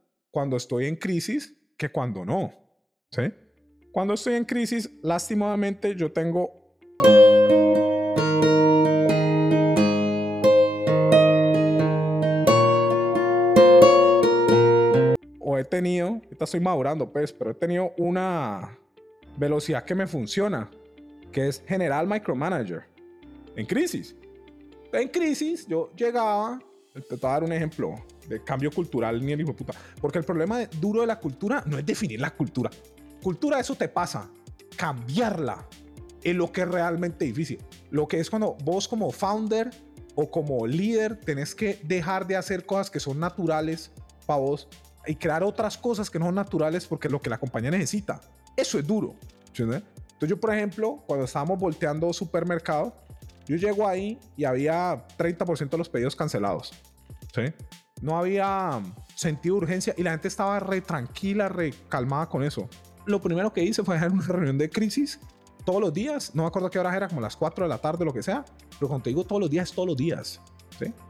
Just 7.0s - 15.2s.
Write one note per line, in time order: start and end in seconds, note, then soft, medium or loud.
7.04 9.74 G#2 medium
7.04 8.14 C5 loud
7.49 7.75 D#4 soft
7.75 8.84 D#4 soft
8.16 9.08 D#3 medium
8.16 8.41 A#4 medium
8.42 9.09 A#4 medium
8.85 9.50 D#4 soft
9.09 9.74 D#3 medium
9.09 9.76 G#4 medium
9.51 9.73 D#4 soft
9.76 12.45 G#2 medium
9.76 10.43 G#4 medium
10.44 11.54 C5 medium
10.87 11.78 D#3 medium
11.12 12.22 D#5 medium
11.54 12.45 G#4 soft
11.79 12.44 D#3 medium
12.22 12.45 D#4 soft
12.47 14.50 A#2 medium
12.47 13.56 C#5 loud
12.90 13.15 F4 soft
13.15 15.15 F4 soft
13.56 15.15 A#3 medium
13.56 13.81 C5 medium
13.82 14.23 C#5 loud
14.23 14.47 A#4 medium
14.48 14.93 A#2 medium
14.48 15.15 A#4 medium
14.94 15.15 C3 medium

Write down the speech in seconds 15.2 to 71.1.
o he tenido, ahorita estoy madurando pues, pero he tenido una velocidad que me funciona, que es general micromanager. En crisis. En crisis yo llegaba, te voy a dar un ejemplo de cambio cultural ni el hijo de puta, porque el problema duro de la cultura no es definir la cultura. Cultura eso te pasa, cambiarla es lo que es realmente difícil. Lo que es cuando vos como founder o como líder tenés que dejar de hacer cosas que son naturales para vos y crear otras cosas que no son naturales porque es lo que la compañía necesita. Eso es duro. Entonces yo, por ejemplo, cuando estábamos volteando supermercado, yo llego ahí y había 30% de los pedidos cancelados. ¿sí? No había sentido de urgencia y la gente estaba re tranquila, re calmada con eso. Lo primero que hice fue dejar una reunión de crisis todos los días. No me acuerdo qué horas era, como las 4 de la tarde, lo que sea. Pero cuando te digo todos los días, todos los días. ¿sí?